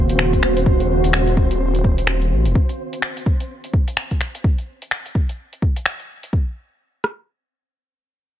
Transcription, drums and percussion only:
0.09 closed hi-hat
0.19 finger snap
0.33 kick, closed hi-hat
0.43 finger snap
0.57 closed hi-hat
0.66 kick
0.80 closed hi-hat
1.04 closed hi-hat
1.13 finger snap
1.27 closed hi-hat
1.37 kick
1.51 closed hi-hat
1.75 closed hi-hat
1.84 kick
1.98 closed hi-hat
2.07 finger snap
2.22 closed hi-hat
2.45 closed hi-hat
2.55 kick
2.69 closed hi-hat
2.93 closed hi-hat
3.02 finger snap
3.17 closed hi-hat
3.26 kick
3.40 closed hi-hat
3.64 closed hi-hat
3.73 kick
3.88 closed hi-hat
3.97 finger snap
4.11 kick, closed hi-hat
4.21 finger snap
4.35 closed hi-hat
4.44 kick
4.58 closed hi-hat
4.82 closed hi-hat
4.91 finger snap
5.06 closed hi-hat
5.15 kick
5.29 closed hi-hat
5.53 closed hi-hat
5.62 kick
5.76 closed hi-hat
5.86 finger snap
6.00 closed hi-hat
6.23 closed hi-hat
6.33 kick
7.04 cross-stick

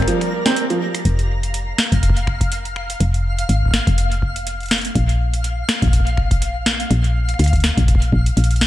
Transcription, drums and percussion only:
0.02 finger snap
0.08 closed hi-hat
0.21 finger snap, closed hi-hat
0.46 snare, closed hi-hat
0.56 closed hi-hat
0.70 closed hi-hat
0.95 finger snap, closed hi-hat
1.05 kick, closed hi-hat
1.19 closed hi-hat
1.43 closed hi-hat
1.54 closed hi-hat
1.78 finger snap, snare
1.92 kick, closed hi-hat
1.97 kick
2.03 kick, closed hi-hat
2.10 kick
2.17 closed hi-hat
2.27 finger snap, kick
2.41 kick, closed hi-hat
2.52 closed hi-hat
2.65 closed hi-hat
2.76 finger snap
2.90 closed hi-hat
3.00 closed hi-hat
3.14 closed hi-hat
3.38 closed hi-hat
3.49 closed hi-hat
3.63 kick
3.65 kick
3.68 kick
3.71 kick, snare
3.87 kick, closed hi-hat
3.98 closed hi-hat
4.12 closed hi-hat
4.22 kick
4.36 closed hi-hat
4.47 closed hi-hat
4.60 closed hi-hat
4.63 closed hi-hat
4.66 closed hi-hat
4.68 finger snap, snare, closed hi-hat
4.71 closed hi-hat
4.75 closed hi-hat
4.78 closed hi-hat
4.81 closed hi-hat
4.85 closed hi-hat
4.95 kick, closed hi-hat
5.09 closed hi-hat
5.34 closed hi-hat
5.44 closed hi-hat
5.69 finger snap, snare
5.82 kick, closed hi-hat
5.88 kick
5.93 kick, closed hi-hat
6.00 kick
6.07 closed hi-hat
6.17 finger snap, kick
6.31 kick, closed hi-hat
6.42 closed hi-hat
6.66 finger snap, snare, closed hi-hat
6.80 closed hi-hat
6.91 closed hi-hat
7.04 closed hi-hat
7.29 finger snap, closed hi-hat
7.34 finger snap
7.39 finger snap, closed hi-hat
7.44 finger snap, closed hi-hat
7.48 closed hi-hat
7.53 kick, closed hi-hat
7.56 closed hi-hat
7.60 finger snap, snare, closed hi-hat
7.77 kick, closed hi-hat
7.83 kick
7.88 kick, closed hi-hat
7.95 kick
8.02 closed hi-hat
8.13 kick
8.26 closed hi-hat
8.37 closed hi-hat
8.44 closed hi-hat
8.51 closed hi-hat
8.56 closed hi-hat
8.61 finger snap, snare

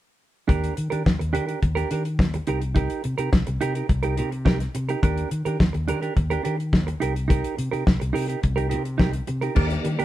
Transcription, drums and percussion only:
0.49 kick, closed hi-hat
0.64 closed hi-hat
0.77 closed hi-hat
0.92 closed hi-hat
1.06 kick, snare
1.21 closed hi-hat
1.35 closed hi-hat
1.49 closed hi-hat
1.62 kick, closed hi-hat
1.77 closed hi-hat
1.91 closed hi-hat
2.05 closed hi-hat
2.19 kick, snare
2.34 closed hi-hat
2.47 closed hi-hat
2.62 closed hi-hat
2.76 kick, closed hi-hat
2.90 closed hi-hat
3.04 closed hi-hat
3.18 closed hi-hat
3.33 kick, snare
3.47 closed hi-hat
3.61 closed hi-hat
3.75 closed hi-hat
3.89 kick, closed hi-hat
4.03 closed hi-hat
4.17 closed hi-hat
4.32 closed hi-hat
4.46 kick, snare
4.60 snare, closed hi-hat
4.75 closed hi-hat
4.89 closed hi-hat
5.03 kick, closed hi-hat
5.17 closed hi-hat
5.31 closed hi-hat
5.46 closed hi-hat
5.60 kick, snare
5.74 closed hi-hat
5.88 closed hi-hat
6.02 closed hi-hat
6.17 kick, closed hi-hat
6.31 closed hi-hat
6.45 closed hi-hat
6.60 closed hi-hat
6.73 kick, snare
6.88 closed hi-hat
7.02 closed hi-hat
7.16 closed hi-hat
7.30 kick, closed hi-hat
7.44 closed hi-hat
7.59 closed hi-hat
7.73 closed hi-hat
7.87 kick, snare
8.01 closed hi-hat
8.16 open hi-hat
8.30 closed hi-hat
8.43 kick, closed hi-hat
8.58 closed hi-hat
8.71 closed hi-hat
8.85 closed hi-hat
9.00 kick, snare
9.13 closed hi-hat
9.27 closed hi-hat
9.42 closed hi-hat
9.56 kick, crash
9.70 closed hi-hat
9.85 closed hi-hat
9.99 closed hi-hat

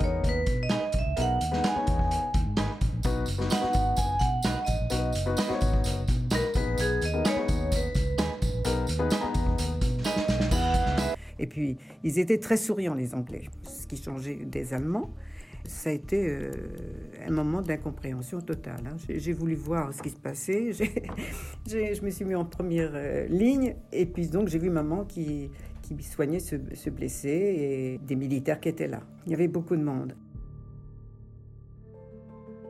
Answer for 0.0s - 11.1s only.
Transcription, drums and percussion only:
0.00 kick, closed hi-hat
0.24 kick, closed hi-hat
0.46 kick, closed hi-hat
0.69 snare, closed hi-hat
0.92 kick, closed hi-hat
1.17 closed hi-hat
1.41 closed hi-hat
1.53 snare
1.64 snare, closed hi-hat
1.87 kick, closed hi-hat
1.99 kick
2.11 closed hi-hat
2.34 kick, closed hi-hat
2.57 snare, closed hi-hat
2.81 kick, closed hi-hat
3.03 kick, closed hi-hat, tambourine
3.26 closed hi-hat, tambourine
3.40 snare
3.50 snare, closed hi-hat, tambourine
3.63 snare
3.73 kick, closed hi-hat, tambourine
3.96 kick, closed hi-hat, tambourine
4.19 kick, closed hi-hat, tambourine
4.43 snare, closed hi-hat, tambourine
4.66 kick, closed hi-hat, tambourine
4.90 closed hi-hat, tambourine
5.13 closed hi-hat, tambourine
5.37 snare, closed hi-hat, tambourine
5.51 snare
5.61 kick, closed hi-hat, tambourine
5.73 kick
5.84 closed hi-hat, tambourine
6.08 kick, closed hi-hat, tambourine
6.30 snare, closed hi-hat, tambourine
6.54 kick, closed hi-hat, tambourine
6.78 closed hi-hat, tambourine
7.01 closed hi-hat, tambourine
7.25 snare, closed hi-hat, tambourine
7.48 kick, closed hi-hat, tambourine
7.72 kick, closed hi-hat, tambourine
7.94 kick, closed hi-hat, tambourine
8.18 snare, closed hi-hat, tambourine
8.42 kick, closed hi-hat, tambourine
8.65 closed hi-hat, tambourine
8.87 closed hi-hat, tambourine
9.10 snare, closed hi-hat, tambourine
9.34 kick, closed hi-hat, tambourine
9.47 kick
9.58 closed hi-hat, tambourine
9.81 kick, closed hi-hat, tambourine
10.04 snare, tambourine
10.16 snare
10.28 snare, tambourine
10.40 snare
10.51 kick, crash, tambourine
10.74 kick, closed hi-hat, tambourine
10.86 snare
10.97 snare, closed hi-hat, tambourine

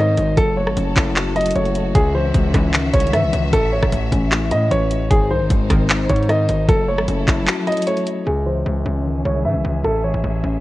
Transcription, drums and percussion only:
0.17 closed hi-hat
0.37 kick, closed hi-hat
0.67 cross-stick
0.77 closed hi-hat
0.96 kick, clap, closed hi-hat
1.16 clap, closed hi-hat
1.36 closed hi-hat
1.41 closed hi-hat
1.46 closed hi-hat
1.51 closed hi-hat
1.56 closed hi-hat
1.65 closed hi-hat
1.75 closed hi-hat
1.95 kick, closed hi-hat
2.34 kick, closed hi-hat
2.54 kick, cross-stick, closed hi-hat
2.74 clap, closed hi-hat
2.94 kick, closed hi-hat
3.00 closed hi-hat
3.07 closed hi-hat
3.13 cross-stick, closed hi-hat
3.33 closed hi-hat
3.53 kick, closed hi-hat
3.83 kick, cross-stick
3.92 closed hi-hat
4.12 kick, closed hi-hat
4.32 clap, closed hi-hat
4.51 closed hi-hat
4.71 closed hi-hat
4.91 closed hi-hat
5.11 kick, closed hi-hat
5.50 kick, closed hi-hat
5.70 kick, cross-stick, closed hi-hat
5.90 clap, closed hi-hat
6.09 kick, closed hi-hat
6.16 closed hi-hat
6.23 closed hi-hat
6.29 cross-stick, closed hi-hat
6.49 closed hi-hat
6.69 kick, closed hi-hat
6.98 cross-stick
7.08 closed hi-hat
7.28 kick, clap, closed hi-hat
7.48 clap, closed hi-hat
7.67 closed hi-hat
7.72 closed hi-hat
7.77 closed hi-hat
7.82 closed hi-hat
7.87 closed hi-hat
7.97 closed hi-hat
8.07 closed hi-hat

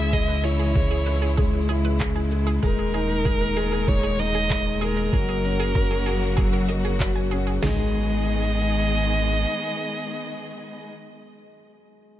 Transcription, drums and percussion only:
0.13 kick, shaker
0.44 shaker
0.60 shaker
0.75 kick, shaker
1.06 shaker
1.22 shaker
1.38 kick, shaker
1.69 shaker
1.84 shaker
2.00 kick, clap, shaker
2.31 shaker
2.47 shaker
2.62 kick, shaker
2.94 shaker
3.10 shaker
3.25 kick, shaker
3.56 shaker
3.72 shaker
3.88 kick, shaker
4.19 shaker
4.35 shaker
4.50 kick, clap, shaker
4.82 shaker
4.97 shaker
5.13 kick, shaker
5.45 shaker
5.60 shaker
5.75 kick, shaker
6.06 shaker
6.22 shaker
6.38 kick, shaker
6.69 shaker
6.84 shaker
7.00 kick, clap, shaker
7.32 shaker
7.47 shaker
7.63 snare, floor tom, open hi-hat

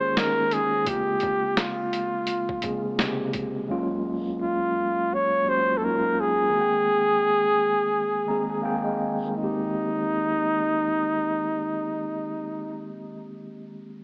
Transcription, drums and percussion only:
0.17 snare, closed hi-hat
0.51 closed hi-hat
0.86 kick, closed hi-hat
1.20 kick, closed hi-hat
1.57 snare, closed hi-hat
1.93 closed hi-hat
2.27 closed hi-hat
2.49 kick
2.62 kick, closed hi-hat
2.99 snare, closed hi-hat
3.33 kick, closed hi-hat

